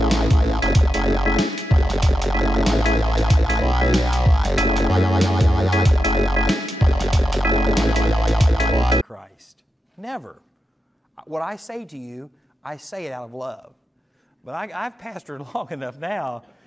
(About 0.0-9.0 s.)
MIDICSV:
0, 0, Header, 1, 4, 480
1, 0, Start_track
1, 0, Key_signature, 3, "minor"
1, 0, Tempo, 638298
1, 562, Time_signature, 4, 2, 24, 8
1, 6779, End_track
2, 0, Start_track
2, 0, Title_t, "Tonewheel organ"
2, 0, Program_c, 0, 16
2, 0, Note_on_c, 0, 57, 88
2, 0, Note_on_c, 0, 61, 81
2, 0, Note_on_c, 0, 64, 79
2, 0, Note_on_c, 0, 68, 94
2, 432, Note_off_c, 0, 57, 0
2, 432, Note_off_c, 0, 61, 0
2, 432, Note_off_c, 0, 64, 0
2, 432, Note_off_c, 0, 68, 0
2, 467, Note_on_c, 0, 68, 90
2, 468, Note_on_c, 0, 57, 79
2, 468, Note_on_c, 0, 61, 74
2, 469, Note_on_c, 0, 64, 72
2, 557, Note_off_c, 0, 68, 0
2, 558, Note_off_c, 0, 57, 0
2, 558, Note_off_c, 0, 61, 0
2, 558, Note_off_c, 0, 64, 0
2, 707, Note_on_c, 0, 68, 88
2, 708, Note_on_c, 0, 57, 77
2, 708, Note_on_c, 0, 61, 76
2, 708, Note_on_c, 0, 64, 74
2, 877, Note_off_c, 0, 57, 0
2, 877, Note_off_c, 0, 61, 0
2, 877, Note_off_c, 0, 64, 0
2, 877, Note_off_c, 0, 68, 0
2, 946, Note_on_c, 0, 61, 74
2, 947, Note_on_c, 0, 57, 81
2, 947, Note_on_c, 0, 64, 72
2, 947, Note_on_c, 0, 68, 93
2, 1116, Note_off_c, 0, 61, 0
2, 1116, Note_off_c, 0, 68, 0
2, 1117, Note_off_c, 0, 57, 0
2, 1117, Note_off_c, 0, 64, 0
2, 1761, Note_on_c, 0, 61, 69
2, 1761, Note_on_c, 0, 68, 86
2, 1762, Note_on_c, 0, 57, 77
2, 1762, Note_on_c, 0, 64, 69
2, 2111, Note_off_c, 0, 57, 0
2, 2111, Note_off_c, 0, 61, 0
2, 2111, Note_off_c, 0, 64, 0
2, 2111, Note_off_c, 0, 68, 0
2, 2145, Note_on_c, 0, 57, 72
2, 2146, Note_on_c, 0, 64, 65
2, 2147, Note_on_c, 0, 61, 68
2, 2147, Note_on_c, 0, 68, 84
2, 2236, Note_off_c, 0, 57, 0
2, 2237, Note_off_c, 0, 61, 0
2, 2237, Note_off_c, 0, 64, 0
2, 2237, Note_off_c, 0, 68, 0
2, 2626, Note_on_c, 0, 61, 74
2, 2626, Note_on_c, 0, 68, 91
2, 2627, Note_on_c, 0, 57, 82
2, 2627, Note_on_c, 0, 64, 75
2, 2796, Note_off_c, 0, 57, 0
2, 2796, Note_off_c, 0, 61, 0
2, 2796, Note_off_c, 0, 68, 0
2, 2797, Note_off_c, 0, 64, 0
2, 2866, Note_on_c, 0, 57, 84
2, 2866, Note_on_c, 0, 64, 77
2, 2866, Note_on_c, 0, 68, 92
2, 2867, Note_on_c, 0, 61, 76
2, 2957, Note_off_c, 0, 57, 0
2, 2957, Note_off_c, 0, 61, 0
2, 2957, Note_off_c, 0, 64, 0
2, 2957, Note_off_c, 0, 68, 0
2, 3441, Note_on_c, 0, 61, 81
2, 3441, Note_on_c, 0, 64, 80
2, 3441, Note_on_c, 0, 68, 95
2, 3442, Note_on_c, 0, 57, 90
2, 4270, Note_off_c, 0, 61, 0
2, 4270, Note_off_c, 0, 64, 0
2, 4271, Note_off_c, 0, 57, 0
2, 4271, Note_off_c, 0, 68, 0
2, 4306, Note_on_c, 0, 61, 74
2, 4307, Note_on_c, 0, 64, 76
2, 4307, Note_on_c, 0, 68, 90
2, 4308, Note_on_c, 0, 57, 82
2, 4397, Note_off_c, 0, 61, 0
2, 4397, Note_off_c, 0, 64, 0
2, 4397, Note_off_c, 0, 68, 0
2, 4398, Note_off_c, 0, 57, 0
2, 4543, Note_on_c, 0, 61, 76
2, 4544, Note_on_c, 0, 57, 82
2, 4544, Note_on_c, 0, 64, 73
2, 4545, Note_on_c, 0, 68, 86
2, 4715, Note_off_c, 0, 57, 0
2, 4715, Note_off_c, 0, 61, 0
2, 4715, Note_off_c, 0, 64, 0
2, 4715, Note_off_c, 0, 68, 0
2, 4785, Note_on_c, 0, 57, 82
2, 4785, Note_on_c, 0, 61, 72
2, 4786, Note_on_c, 0, 64, 76
2, 4786, Note_on_c, 0, 68, 90
2, 4955, Note_off_c, 0, 57, 0
2, 4956, Note_off_c, 0, 61, 0
2, 4956, Note_off_c, 0, 64, 0
2, 4956, Note_off_c, 0, 68, 0
2, 5600, Note_on_c, 0, 57, 75
2, 5600, Note_on_c, 0, 64, 69
2, 5600, Note_on_c, 0, 68, 87
2, 5601, Note_on_c, 0, 61, 70
2, 5950, Note_off_c, 0, 57, 0
2, 5950, Note_off_c, 0, 64, 0
2, 5950, Note_off_c, 0, 68, 0
2, 5951, Note_off_c, 0, 61, 0
2, 5985, Note_on_c, 0, 57, 75
2, 5985, Note_on_c, 0, 64, 69
2, 5986, Note_on_c, 0, 61, 69
2, 5986, Note_on_c, 0, 68, 80
2, 6076, Note_off_c, 0, 57, 0
2, 6076, Note_off_c, 0, 64, 0
2, 6077, Note_off_c, 0, 61, 0
2, 6077, Note_off_c, 0, 68, 0
2, 6464, Note_on_c, 0, 64, 76
2, 6465, Note_on_c, 0, 57, 85
2, 6465, Note_on_c, 0, 61, 77
2, 6465, Note_on_c, 0, 68, 91
2, 6635, Note_off_c, 0, 57, 0
2, 6635, Note_off_c, 0, 61, 0
2, 6635, Note_off_c, 0, 64, 0
2, 6635, Note_off_c, 0, 68, 0
2, 6705, Note_on_c, 0, 61, 76
2, 6706, Note_on_c, 0, 57, 87
2, 6706, Note_on_c, 0, 64, 77
2, 6706, Note_on_c, 0, 68, 94
2, 6779, Note_off_c, 0, 57, 0
2, 6779, Note_off_c, 0, 61, 0
2, 6779, Note_off_c, 0, 64, 0
2, 6779, Note_off_c, 0, 68, 0
2, 6779, End_track
3, 0, Start_track
3, 0, Title_t, "Wobble bass"
3, 0, Program_c, 1, 39
3, 0, Note_on_c, 1, 33, 97
3, 205, Note_off_c, 1, 33, 0
3, 229, Note_on_c, 1, 33, 101
3, 444, Note_off_c, 1, 33, 0
3, 467, Note_on_c, 1, 30, 92
3, 547, Note_off_c, 1, 30, 0
3, 565, Note_on_c, 1, 30, 97
3, 684, Note_off_c, 1, 30, 0
3, 705, Note_on_c, 1, 30, 103
3, 1026, Note_off_c, 1, 30, 0
3, 1285, Note_on_c, 1, 30, 104
3, 1988, Note_off_c, 1, 30, 0
3, 2000, Note_on_c, 1, 33, 97
3, 2705, Note_off_c, 1, 33, 0
3, 2721, Note_on_c, 1, 35, 95
3, 3426, Note_off_c, 1, 35, 0
3, 3439, Note_on_c, 1, 30, 96
3, 3665, Note_off_c, 1, 30, 0
3, 3678, Note_on_c, 1, 42, 97
3, 4384, Note_off_c, 1, 42, 0
3, 4400, Note_on_c, 1, 30, 101
3, 4522, Note_off_c, 1, 30, 0
3, 4544, Note_on_c, 1, 30, 105
3, 4866, Note_off_c, 1, 30, 0
3, 5120, Note_on_c, 1, 30, 102
3, 5825, Note_off_c, 1, 30, 0
3, 5838, Note_on_c, 1, 33, 98
3, 6545, Note_off_c, 1, 33, 0
3, 6560, Note_on_c, 1, 35, 96
3, 6779, Note_off_c, 1, 35, 0
3, 6779, End_track
4, 0, Start_track
4, 0, Title_t, "Drums"
4, 84, Note_on_c, 9, 38, 122
4, 84, Note_on_c, 9, 42, 76
4, 159, Note_off_c, 9, 38, 0
4, 159, Note_off_c, 9, 42, 0
4, 229, Note_on_c, 9, 36, 110
4, 229, Note_on_c, 9, 42, 52
4, 304, Note_off_c, 9, 36, 0
4, 304, Note_off_c, 9, 42, 0
4, 469, Note_on_c, 9, 42, 38
4, 545, Note_off_c, 9, 42, 0
4, 563, Note_on_c, 9, 42, 80
4, 565, Note_on_c, 9, 36, 121
4, 638, Note_off_c, 9, 42, 0
4, 641, Note_off_c, 9, 36, 0
4, 707, Note_on_c, 9, 42, 50
4, 782, Note_off_c, 9, 42, 0
4, 1042, Note_on_c, 9, 38, 117
4, 1042, Note_on_c, 9, 42, 73
4, 1117, Note_off_c, 9, 38, 0
4, 1117, Note_off_c, 9, 42, 0
4, 1185, Note_on_c, 9, 42, 50
4, 1261, Note_off_c, 9, 42, 0
4, 1284, Note_on_c, 9, 36, 107
4, 1359, Note_off_c, 9, 36, 0
4, 1428, Note_on_c, 9, 40, 37
4, 1428, Note_on_c, 9, 42, 37
4, 1503, Note_off_c, 9, 40, 0
4, 1503, Note_off_c, 9, 42, 0
4, 1522, Note_on_c, 9, 42, 73
4, 1525, Note_on_c, 9, 36, 65
4, 1598, Note_off_c, 9, 42, 0
4, 1600, Note_off_c, 9, 36, 0
4, 1667, Note_on_c, 9, 42, 50
4, 1742, Note_off_c, 9, 42, 0
4, 2003, Note_on_c, 9, 38, 118
4, 2003, Note_on_c, 9, 42, 72
4, 2078, Note_off_c, 9, 38, 0
4, 2078, Note_off_c, 9, 42, 0
4, 2148, Note_on_c, 9, 42, 52
4, 2223, Note_off_c, 9, 42, 0
4, 2388, Note_on_c, 9, 42, 35
4, 2463, Note_off_c, 9, 42, 0
4, 2484, Note_on_c, 9, 36, 114
4, 2484, Note_on_c, 9, 42, 77
4, 2559, Note_off_c, 9, 36, 0
4, 2559, Note_off_c, 9, 42, 0
4, 2630, Note_on_c, 9, 42, 48
4, 2705, Note_off_c, 9, 42, 0
4, 2963, Note_on_c, 9, 38, 109
4, 2963, Note_on_c, 9, 42, 70
4, 3038, Note_off_c, 9, 38, 0
4, 3038, Note_off_c, 9, 42, 0
4, 3105, Note_on_c, 9, 42, 49
4, 3181, Note_off_c, 9, 42, 0
4, 3203, Note_on_c, 9, 36, 103
4, 3279, Note_off_c, 9, 36, 0
4, 3345, Note_on_c, 9, 40, 37
4, 3345, Note_on_c, 9, 42, 35
4, 3420, Note_off_c, 9, 40, 0
4, 3420, Note_off_c, 9, 42, 0
4, 3444, Note_on_c, 9, 42, 78
4, 3519, Note_off_c, 9, 42, 0
4, 3583, Note_on_c, 9, 42, 53
4, 3659, Note_off_c, 9, 42, 0
4, 3920, Note_on_c, 9, 38, 109
4, 3920, Note_on_c, 9, 42, 76
4, 3995, Note_off_c, 9, 38, 0
4, 3995, Note_off_c, 9, 42, 0
4, 4065, Note_on_c, 9, 36, 109
4, 4065, Note_on_c, 9, 42, 50
4, 4141, Note_off_c, 9, 36, 0
4, 4141, Note_off_c, 9, 42, 0
4, 4305, Note_on_c, 9, 42, 36
4, 4380, Note_off_c, 9, 42, 0
4, 4402, Note_on_c, 9, 36, 117
4, 4402, Note_on_c, 9, 42, 78
4, 4477, Note_off_c, 9, 36, 0
4, 4477, Note_off_c, 9, 42, 0
4, 4546, Note_on_c, 9, 42, 54
4, 4622, Note_off_c, 9, 42, 0
4, 4881, Note_on_c, 9, 38, 114
4, 4881, Note_on_c, 9, 42, 75
4, 4956, Note_off_c, 9, 38, 0
4, 4956, Note_off_c, 9, 42, 0
4, 5027, Note_on_c, 9, 42, 50
4, 5102, Note_off_c, 9, 42, 0
4, 5121, Note_on_c, 9, 36, 96
4, 5196, Note_off_c, 9, 36, 0
4, 5267, Note_on_c, 9, 40, 41
4, 5267, Note_on_c, 9, 42, 38
4, 5343, Note_off_c, 9, 40, 0
4, 5343, Note_off_c, 9, 42, 0
4, 5361, Note_on_c, 9, 36, 59
4, 5361, Note_on_c, 9, 42, 77
4, 5436, Note_off_c, 9, 36, 0
4, 5437, Note_off_c, 9, 42, 0
4, 5509, Note_on_c, 9, 42, 53
4, 5584, Note_off_c, 9, 42, 0
4, 5842, Note_on_c, 9, 38, 115
4, 5842, Note_on_c, 9, 42, 75
4, 5917, Note_off_c, 9, 38, 0
4, 5917, Note_off_c, 9, 42, 0
4, 5985, Note_on_c, 9, 42, 54
4, 6060, Note_off_c, 9, 42, 0
4, 6225, Note_on_c, 9, 42, 35
4, 6300, Note_off_c, 9, 42, 0
4, 6321, Note_on_c, 9, 36, 112
4, 6322, Note_on_c, 9, 42, 84
4, 6396, Note_off_c, 9, 36, 0
4, 6397, Note_off_c, 9, 42, 0
4, 6468, Note_on_c, 9, 42, 55
4, 6543, Note_off_c, 9, 42, 0
4, 6707, Note_on_c, 9, 42, 38
4, 6779, Note_off_c, 9, 42, 0
4, 6779, End_track
0, 0, End_of_file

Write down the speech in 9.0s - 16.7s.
Christ. Never. What I say to you, I say it out of love. But I, have pastored long enough now